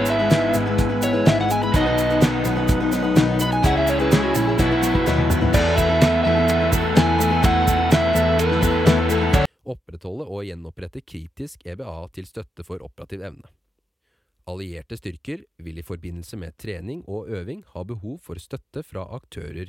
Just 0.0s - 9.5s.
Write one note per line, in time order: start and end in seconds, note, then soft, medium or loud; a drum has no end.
0.00 0.51 G#1 medium
0.00 0.19 G#3 soft
0.00 1.72 G#3 medium
0.00 0.19 B3 soft
0.00 1.73 B3 medium
0.00 0.18 E4 soft
0.00 1.73 E4 loud
0.00 0.18 B4 soft
0.00 1.74 B4 loud
0.00 3.61 B4 medium
0.00 1.73 G#5 medium
0.00 1.73 E6 medium
0.06 closed hi-hat medium
0.06 shaker medium
0.10 0.55 E5 loud
0.19 0.29 G#3 soft
0.19 0.30 B3 soft
0.19 0.30 E4 medium
0.19 0.30 B4 medium
0.30 0.54 G#2 medium
0.30 0.54 E3 medium
0.30 0.52 G#3 medium
0.30 0.53 B3 medium
0.30 0.54 E4 medium
0.30 0.54 B4 medium
0.30 snare loud
0.30 closed hi-hat medium
0.30 shaker medium
0.53 1.22 G#1 medium
0.53 0.66 G#3 medium
0.53 0.66 B3 medium
0.53 0.65 E4 medium
0.53 0.64 B4 medium
0.53 closed hi-hat medium
0.53 shaker medium
0.66 0.90 G#3 soft
0.66 0.89 B3 medium
0.66 0.88 E4 medium
0.66 0.88 B4 medium
0.78 kick loud
0.78 closed hi-hat medium
0.78 shaker medium
0.89 1.00 G#3 soft
0.89 1.01 B3 soft
0.89 1.01 E4 medium
0.89 1.01 B4 medium
1.01 1.13 G#3 medium
1.01 1.13 B3 medium
1.01 1.12 E4 medium
1.01 1.12 B4 medium
1.01 1.26 C#5 medium
1.01 closed hi-hat medium
1.01 shaker medium
1.13 1.25 G#3 soft
1.13 1.25 B3 soft
1.13 1.25 E4 medium
1.13 1.25 B4 medium
1.25 1.70 G#1 loud
1.25 1.49 G#2 medium
1.25 1.50 E3 medium
1.25 1.47 G#3 medium
1.25 1.48 B3 medium
1.25 1.49 E4 medium
1.25 1.50 B4 medium
1.25 1.38 E5 medium
1.25 snare loud
1.25 closed hi-hat medium
1.25 shaker medium
1.39 1.51 F#5 medium
1.39 snare soft
1.49 1.61 G#3 medium
1.49 1.62 B3 medium
1.49 1.61 E4 medium
1.49 1.60 B4 medium
1.49 1.62 G#5 loud
1.49 closed hi-hat medium
1.49 shaker loud
1.61 1.74 G#3 soft
1.61 1.73 B3 soft
1.61 1.74 E4 soft
1.61 1.74 B4 medium
1.61 1.74 B5 medium
1.61 shaker soft
1.74 2.41 B1 medium
1.74 1.86 B2 medium
1.74 1.86 D#3 medium
1.74 1.86 F#3 medium
1.74 1.85 B3 medium
1.74 1.85 D#4 medium
1.74 1.84 B4 medium
1.74 2.21 D#5 loud
1.74 3.63 F#5 medium
1.74 3.63 D#6 medium
1.74 kick loud
1.74 closed hi-hat medium
1.74 shaker medium
1.85 2.10 F#3 soft
1.85 2.10 B3 soft
1.85 2.09 D#4 medium
1.85 2.08 B4 soft
1.98 closed hi-hat medium
1.98 shaker loud
2.09 2.20 F#3 soft
2.09 2.20 B3 soft
2.09 2.21 D#4 medium
2.09 2.21 B4 soft
2.09 shaker soft
2.20 2.45 B2 medium
2.20 2.45 D#3 medium
2.20 2.43 F#3 medium
2.20 2.43 B3 medium
2.20 2.45 D#4 medium
2.20 2.45 B4 medium
2.20 snare loud
2.20 closed hi-hat medium
2.20 shaker medium
2.44 3.13 B1 medium
2.44 2.57 F#3 medium
2.44 2.56 B3 medium
2.44 2.56 D#4 medium
2.44 2.54 B4 medium
2.44 closed hi-hat medium
2.44 shaker medium
2.56 2.81 F#3 medium
2.56 2.81 B3 medium
2.56 2.80 D#4 medium
2.56 2.79 B4 medium
2.68 kick loud
2.68 closed hi-hat medium
2.68 shaker medium
2.80 2.90 F#3 medium
2.80 2.91 B3 medium
2.80 2.92 D#4 medium
2.80 2.93 B4 medium
2.91 3.03 F#3 medium
2.91 3.03 B3 medium
2.91 3.02 D#4 medium
2.91 3.01 B4 medium
2.91 closed hi-hat medium
2.91 shaker loud
3.02 3.16 F#3 soft
3.02 3.15 B3 medium
3.02 3.16 D#4 medium
3.02 3.16 B4 medium
3.16 3.60 B1 loud
3.16 3.40 B2 medium
3.16 3.40 D#3 medium
3.16 3.38 F#3 medium
3.16 3.39 B3 loud
3.16 3.39 D#4 loud
3.16 3.40 B4 loud
3.16 snare loud
3.16 closed hi-hat loud
3.16 shaker medium
3.39 3.63 F#3 medium
3.39 3.63 B3 medium
3.39 3.64 D#4 medium
3.39 3.64 B4 medium
3.39 3.52 B5 loud
3.39 closed hi-hat medium
3.39 shaker loud
3.52 3.64 G#5 medium
3.52 shaker soft
3.63 4.32 C#2 loud
3.63 3.75 C#3 medium
3.63 3.76 G#3 medium
3.63 3.76 C#4 medium
3.63 3.76 E4 medium
3.63 3.74 G#4 medium
3.63 4.59 C#5 medium
3.63 3.77 F#5 loud
3.63 4.59 G#5 medium
3.63 5.53 E6 medium
3.63 kick loud
3.63 closed hi-hat loud
3.63 shaker medium
3.76 4.00 C#4 soft
3.76 4.00 E4 medium
3.76 3.98 G#4 soft
3.76 3.88 E5 medium
3.87 4.00 C#5 medium
3.87 closed hi-hat medium
3.87 shaker loud
3.99 4.12 C#4 soft
3.99 4.11 E4 soft
3.99 4.12 G#4 soft
3.99 4.12 B4 medium
3.99 shaker soft
4.11 4.36 C#3 medium
4.11 4.34 G#3 medium
4.11 4.34 C#4 medium
4.11 4.35 E4 medium
4.11 4.23 G#4 medium
4.11 4.35 G#4 medium
4.11 snare loud
4.11 closed hi-hat loud
4.11 shaker medium
4.24 4.35 F#4 medium
4.35 4.58 A#1 medium
4.35 4.47 G#3 medium
4.35 4.47 C#4 medium
4.35 4.58 E4 medium
4.35 4.47 E4 medium
4.35 4.46 G#4 medium
4.35 closed hi-hat medium
4.35 shaker loud
4.47 4.59 C#4 soft
4.47 4.58 E4 soft
4.47 4.59 G#4 medium
4.58 5.03 B1 loud
4.58 4.71 B2 medium
4.58 4.71 E3 medium
4.58 4.71 F#3 medium
4.58 4.71 B3 medium
4.58 5.06 E4 loud
4.58 4.70 E4 medium
4.58 5.54 F#4 loud
4.58 5.53 B4 medium
4.58 4.69 B4 medium
4.58 5.53 F#5 medium
4.58 kick loud
4.58 closed hi-hat medium
4.58 shaker medium
4.71 4.80 F#3 soft
4.71 4.81 B3 medium
4.71 4.82 E4 medium
4.71 4.83 B4 medium
4.81 4.94 F#3 medium
4.81 4.94 B3 medium
4.81 4.93 E4 medium
4.81 4.92 B4 medium
4.81 closed hi-hat medium
4.81 shaker loud
4.94 5.05 F#3 soft
4.94 5.06 B3 medium
4.94 5.06 E4 medium
4.94 5.06 B4 medium
4.94 kick medium
5.06 5.51 D#2 loud
5.06 5.30 B2 medium
5.06 5.30 E3 medium
5.06 5.28 F#3 medium
5.06 5.29 B3 medium
5.06 5.30 E4 medium
5.06 5.31 B4 medium
5.06 snare medium
5.06 shaker medium
5.18 high tom medium
5.30 5.42 F#3 medium
5.30 5.41 B3 medium
5.30 5.41 E4 medium
5.30 5.40 B4 medium
5.30 mid tom medium
5.30 shaker loud
5.41 5.53 F#3 soft
5.41 5.53 B3 medium
5.41 5.53 E4 soft
5.41 5.54 B4 medium
5.41 floor tom medium
5.53 6.00 E2 medium
5.53 6.21 E2 loud
5.53 5.99 B2 medium
5.53 5.89 E3 medium
5.53 5.90 A3 medium
5.53 5.90 B3 medium
5.53 5.89 E4 medium
5.53 5.88 A4 medium
5.53 9.30 A4 medium
5.53 9.29 B4 medium
5.53 5.77 D5 loud
5.53 9.30 E6 medium
5.53 kick loud
5.53 crash loud
5.53 shaker medium
5.76 6.01 E3 medium
5.76 6.02 A3 medium
5.76 6.02 B3 medium
5.76 6.03 E4 medium
5.76 6.22 E5 loud
5.76 kick medium
5.76 shaker loud
5.89 6.25 B3 soft
5.89 6.26 E4 soft
5.89 6.25 A4 medium
6.00 6.75 E2 medium
6.00 6.49 B2 medium
6.00 6.27 E3 medium
6.00 6.26 A3 medium
6.00 6.25 B3 loud
6.00 6.24 E4 medium
6.00 snare loud
6.00 ride bell medium
6.00 shaker medium
6.23 6.93 E2 medium
6.23 6.37 A3 medium
6.23 6.38 B3 medium
6.23 6.37 E4 medium
6.23 6.36 A4 medium
6.23 6.69 E5 medium
6.28 6.47 E3 medium
6.37 6.61 B3 soft
6.37 6.60 E4 soft
6.37 6.59 A4 soft
6.48 6.73 E3 medium
6.48 6.73 A3 medium
6.48 6.72 B3 medium
6.48 6.71 E4 medium
6.48 ride bell medium
6.48 shaker medium
6.60 6.71 B3 soft
6.60 6.72 E4 soft
6.60 6.72 A4 medium
6.72 7.21 E2 medium
6.72 7.21 B2 medium
6.72 6.95 E3 medium
6.72 6.95 A3 medium
6.72 6.95 B3 medium
6.72 6.95 E4 medium
6.72 6.96 A4 medium
6.72 kick medium
6.72 shaker loud
6.95 7.40 E2 medium
6.95 7.20 E3 medium
6.95 7.17 A3 medium
6.95 7.18 B3 medium
6.95 7.19 E4 medium
6.95 7.20 A4 medium
6.95 7.41 G#5 loud
6.95 snare loud
6.95 ride bell medium
6.95 shaker medium
7.18 7.43 E3 medium
7.18 7.31 A3 medium
7.18 7.31 B3 medium
7.18 7.31 E4 medium
7.18 7.29 A4 medium
7.18 shaker loud
7.30 7.42 B3 soft
7.30 7.42 E4 soft
7.30 7.42 A4 medium
7.42 7.88 E2 medium
7.42 8.11 E2 loud
7.42 7.89 B2 loud
7.42 7.78 E3 medium
7.42 7.79 A3 medium
7.42 7.78 B3 medium
7.42 7.77 E4 medium
7.42 7.76 A4 medium
7.42 7.89 F#5 loud
7.42 kick loud
7.42 ride bell medium
7.42 shaker medium
7.66 7.90 E3 medium
7.66 7.91 A3 medium
7.66 7.91 B3 medium
7.66 7.92 E4 medium
7.66 kick medium
7.66 shaker loud
7.77 8.13 B3 soft
7.77 8.13 E4 soft
7.77 8.14 A4 soft
7.90 8.38 E2 medium
7.90 8.38 B2 medium
7.90 8.15 E3 loud
7.90 8.15 A3 medium
7.90 8.13 B3 medium
7.90 8.12 E4 medium
7.90 snare loud
7.90 ride bell medium
7.90 shaker medium
7.94 8.37 E5 medium
8.13 8.82 E2 medium
8.13 8.35 E3 medium
8.13 8.50 A3 medium
8.13 8.50 B3 medium
8.13 8.50 E4 medium
8.13 8.48 A4 medium
8.13 shaker loud
8.36 8.61 E3 medium
8.36 8.61 A3 medium
8.36 8.60 B3 medium
8.36 8.59 E4 medium
8.36 9.06 B4 medium
8.36 ride bell medium
8.36 shaker medium
8.49 8.61 B3 medium
8.49 8.61 E4 soft
8.49 8.62 A4 medium
8.49 snare soft
8.61 9.10 E2 medium
8.61 9.10 B2 medium
8.61 8.83 E3 medium
8.61 8.85 A3 medium
8.61 8.85 B3 medium
8.61 8.85 E4 medium
8.61 8.86 A4 medium
8.61 kick medium
8.61 shaker medium
8.85 9.29 E2 medium
8.85 8.98 E3 medium
8.85 8.98 A3 medium
8.85 8.98 B3 medium
8.85 8.97 E4 medium
8.85 8.96 A4 medium
8.85 snare loud
8.85 ride bell medium
8.85 shaker medium
8.97 9.08 B3 soft
8.97 9.09 E4 soft
8.97 9.09 A4 medium
9.09 9.33 E3 medium
9.09 9.21 A3 medium
9.09 9.21 B3 medium
9.09 9.21 E4 medium
9.09 9.20 A4 medium
9.09 shaker medium
9.21 9.33 B3 soft
9.21 9.34 E4 medium
9.21 9.33 A4 medium
9.33 9.46 D2 loud
9.33 9.46 D3 medium
9.33 9.46 F#3 medium
9.33 9.46 A3 loud
9.33 9.46 D4 medium
9.33 9.46 F#4 medium
9.33 9.46 A4 medium
9.33 9.46 C#5 loud
9.33 9.46 F#5 medium
9.33 9.46 D6 medium
9.33 kick loud
9.33 ride bell medium
9.33 shaker medium